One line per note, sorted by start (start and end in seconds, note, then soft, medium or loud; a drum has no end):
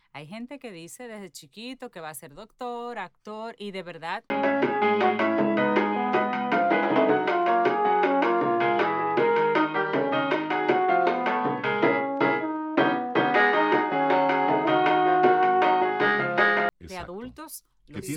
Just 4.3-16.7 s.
4.30 4.75 A1 medium
4.30 4.64 C#4 medium
4.43 4.74 C#4 medium
4.43 4.75 C#5 medium
4.43 4.75 E5 medium
4.43 high bongo soft
4.43 high conga soft
4.43 high timbale medium
4.62 5.00 G#4 medium
4.62 high bongo medium
4.62 high conga medium
4.62 high timbale medium
4.81 5.34 A2 medium
4.81 5.13 G#3 medium
4.81 5.13 G#4 medium
4.81 5.13 G#5 medium
4.81 high bongo soft
4.81 high conga soft
5.00 5.09 F#4 loud
5.00 high bongo medium
5.00 high conga soft
5.00 high timbale medium
5.19 5.50 C#4 medium
5.19 5.59 E4 medium
5.19 5.50 C#5 medium
5.19 5.50 E5 medium
5.19 high bongo soft
5.19 high conga soft
5.19 high timbale loud
5.38 6.27 G#2 medium
5.38 high bongo soft
5.38 low bongo medium
5.38 high conga medium
5.38 low timbale medium
5.57 5.72 B3 medium
5.57 5.95 D#4 medium
5.57 5.73 B4 medium
5.57 5.73 D#5 medium
5.57 high conga medium
5.57 high timbale medium
5.76 6.07 G#3 medium
5.76 6.07 G#4 medium
5.76 6.07 G#5 medium
5.76 high bongo medium
5.76 high conga soft
5.76 high timbale medium
5.94 6.59 B3 medium
5.94 high conga soft
6.13 6.45 B3 medium
6.13 6.45 B4 medium
6.13 6.45 D#5 medium
6.13 high bongo medium
6.13 high conga medium
6.13 high timbale medium
6.33 6.86 C#2 medium
6.33 high timbale medium
6.51 6.67 F3 medium
6.51 6.68 F4 medium
6.51 6.68 F5 medium
6.51 low bongo medium
6.51 high conga soft
6.51 high timbale loud
6.70 7.02 G#3 medium
6.70 7.02 G#4 medium
6.70 7.02 B4 medium
6.70 low bongo medium
6.70 high conga soft
6.70 high timbale medium
6.83 high timbale loud
6.89 7.79 F#2 medium
6.89 7.25 D#4 medium
6.89 low bongo medium
6.89 high conga medium
6.96 low timbale loud
7.08 7.40 F#3 medium
7.08 7.40 F#4 medium
7.08 7.40 F#5 medium
7.08 low bongo medium
7.08 high conga medium
7.08 low timbale medium
7.27 7.63 F4 medium
7.27 high bongo medium
7.27 high timbale medium
7.46 7.78 A#3 medium
7.46 7.78 A#4 medium
7.46 7.78 C#5 medium
7.46 high bongo soft
7.46 high conga soft
7.46 high timbale medium
7.65 8.06 G#4 medium
7.65 high bongo medium
7.65 high conga medium
7.65 high timbale medium
7.84 8.38 F#2 medium
7.84 8.16 F#3 medium
7.84 8.16 F#4 medium
7.84 8.16 F#5 medium
7.84 high bongo soft
7.84 high conga soft
8.03 8.25 C#4 loud
8.03 high bongo medium
8.03 high conga soft
8.03 high timbale medium
8.22 8.53 A#3 medium
8.22 8.42 F4 medium
8.22 8.54 A#4 medium
8.22 8.54 C#5 medium
8.22 high bongo soft
8.22 high conga soft
8.22 high timbale loud
8.41 9.30 A#1 medium
8.41 8.82 F4 medium
8.41 high bongo soft
8.41 low bongo medium
8.41 high conga medium
8.60 8.76 G#3 medium
8.60 8.76 G#4 medium
8.60 8.76 A#4 medium
8.60 high conga medium
8.60 high timbale medium
8.79 9.10 E3 medium
8.79 9.11 E4 medium
8.79 9.18 G#4 medium
8.79 9.11 E5 medium
8.79 high bongo medium
8.79 high conga soft
8.79 high timbale medium
8.98 high bongo soft
8.98 high conga soft
9.17 9.49 G#3 medium
9.17 9.49 G#4 medium
9.17 9.49 A#4 medium
9.17 9.53 A#4 medium
9.17 high bongo medium
9.17 high conga loud
9.17 high timbale medium
9.36 9.89 D#2 medium
9.36 high bongo soft
9.36 high timbale medium
9.55 9.71 D#3 medium
9.55 9.71 D#4 medium
9.55 9.64 D#4 medium
9.55 9.71 D#5 medium
9.55 high bongo medium
9.55 high conga soft
9.55 high timbale medium
9.74 10.05 G3 medium
9.74 10.05 G4 medium
9.74 9.84 G4 medium
9.74 10.06 A#4 medium
9.74 high bongo soft
9.74 high conga soft
9.93 10.82 G#1 medium
9.93 10.29 C#4 medium
9.93 high bongo soft
9.93 low bongo medium
9.93 high conga medium
9.93 high timbale medium
9.93 low timbale medium
10.11 10.43 D#3 medium
10.11 10.43 D#4 medium
10.11 10.44 D#5 medium
10.11 high conga medium
10.31 10.67 D#4 medium
10.31 high bongo medium
10.31 high conga soft
10.31 high timbale medium
10.50 10.81 F#3 medium
10.50 10.81 F#4 medium
10.50 10.81 G#4 medium
10.50 high bongo soft
10.50 high conga soft
10.50 high timbale medium
10.68 11.09 F#4 medium
10.68 high bongo medium
10.68 high conga loud
10.68 high timbale medium
10.87 11.40 F1 medium
10.87 11.19 F3 medium
10.87 11.19 F4 medium
10.87 11.20 F5 medium
10.87 high bongo soft
10.87 high conga soft
11.06 11.56 B3 medium
11.06 high bongo medium
11.06 high conga soft
11.06 high timbale medium
11.25 11.57 A3 medium
11.25 11.57 A4 medium
11.25 11.57 C#5 medium
11.25 high bongo soft
11.25 high conga soft
11.25 high timbale medium
11.44 11.80 A#1 medium
11.44 high bongo soft
11.44 low bongo medium
11.44 high conga medium
11.63 11.79 G#3 medium
11.63 11.79 G#4 medium
11.63 11.79 A#4 medium
11.63 high conga medium
11.63 high timbale medium
11.82 11.96 A#1 loud
11.82 12.19 C#4 medium
11.82 11.95 E4 medium
11.82 11.95 G#4 medium
11.82 11.95 A#4 medium
11.82 low bongo medium
11.82 high conga medium
11.82 high timbale medium
12.20 12.34 A#1 medium
12.20 12.30 C#4 medium
12.20 12.33 E4 loud
12.20 12.33 G#4 medium
12.20 12.33 A#4 medium
12.20 low bongo medium
12.20 high conga loud
12.20 high timbale medium
12.40 12.75 D#4 medium
12.77 12.91 D#2 medium
12.77 13.13 B3 medium
12.77 12.90 C#4 loud
12.77 12.90 D#4 medium
12.77 12.90 G4 medium
12.77 low bongo loud
12.77 high conga medium
12.77 high timbale loud
13.15 13.29 D#2 medium
13.15 13.51 B3 medium
13.15 13.27 C#4 medium
13.15 13.28 D#4 medium
13.15 13.27 G4 medium
13.15 low bongo medium
13.15 high conga loud
13.15 high timbale medium
13.34 13.80 G#3 loud
13.34 high bongo medium
13.34 high conga soft
13.34 high timbale medium
13.53 13.69 D#3 medium
13.53 13.69 D#4 medium
13.53 13.89 D#4 medium
13.53 13.69 D#5 medium
13.53 high bongo soft
13.53 high conga soft
13.53 high timbale medium
13.72 13.88 F#3 medium
13.72 13.88 F#4 medium
13.72 13.88 G#4 medium
13.72 high bongo medium
13.72 high conga medium
13.72 high timbale medium
13.91 14.44 D#2 medium
13.91 14.22 F#3 medium
13.91 14.50 C#4 medium
13.91 14.22 F#4 medium
13.91 14.23 G#4 medium
13.91 high bongo soft
13.91 high conga soft
14.09 14.69 F#3 medium
14.09 high bongo medium
14.09 high conga soft
14.09 high timbale medium
14.29 14.60 F#3 medium
14.29 14.60 F#4 medium
14.29 14.61 G#4 medium
14.29 high bongo soft
14.29 high conga soft
14.29 high timbale medium
14.48 15.37 D#2 medium
14.48 14.69 D#4 medium
14.48 high bongo soft
14.48 low bongo medium
14.48 high conga medium
14.48 low timbale medium
14.66 14.83 D#3 medium
14.66 14.83 D#4 medium
14.66 16.19 F#4 loud
14.66 14.83 D#5 medium
14.66 high conga medium
14.66 high timbale medium
14.85 15.17 D#3 medium
14.85 15.18 D#4 medium
14.85 15.18 D#5 medium
14.85 high bongo medium
14.85 high conga soft
14.85 high timbale medium
15.04 15.15 F3 medium
15.04 high bongo soft
15.04 high conga soft
15.23 15.44 D#3 medium
15.23 15.55 F#3 medium
15.23 15.55 F#4 medium
15.23 15.56 A#4 medium
15.23 high bongo medium
15.23 high conga loud
15.23 high timbale medium
15.42 15.96 G#1 medium
15.42 high bongo soft
15.42 high timbale medium
15.61 15.78 D#3 medium
15.61 15.82 F#3 medium
15.61 15.78 D#4 medium
15.61 15.78 D#5 medium
15.61 high bongo medium
15.61 high conga soft
15.61 low conga medium
15.61 high timbale loud
15.80 16.12 F#3 medium
15.80 16.12 F#4 medium
15.80 16.13 G#4 medium
15.80 high bongo soft
15.80 high conga soft
15.99 16.69 C#2 medium
15.99 16.20 G#3 medium
15.99 high bongo soft
15.99 low bongo medium
15.99 high conga medium
15.99 high timbale medium
16.18 16.50 F3 medium
16.18 16.50 F4 medium
16.18 16.51 F5 medium
16.18 high conga medium
16.38 16.69 G#3 medium
16.38 high bongo medium
16.38 high timbale medium
16.56 16.69 F3 medium
16.56 16.69 F4 medium
16.56 16.69 F5 medium
16.56 high bongo soft
16.56 high conga soft
16.56 high timbale medium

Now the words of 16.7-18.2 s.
de adultos, lo,